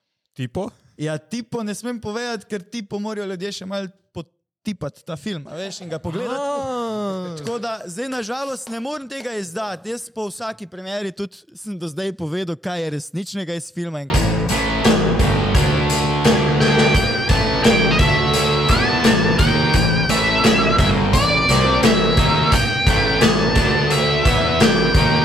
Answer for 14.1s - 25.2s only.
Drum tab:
HH |x-x-x-x-x-x-x---|x-x-x-x-x-x-x-x-|x-x-x-x-x-x-x-x-|x-x-x-x-x-x-x-x-|
SD |----o-------o-oo|----o-----o-o---|----o-----o-o---|----o-------o---|
BD |o-----o-o-------|o-o---o---o---o-|o-----o-o-----o-|o-o---o---o---o-|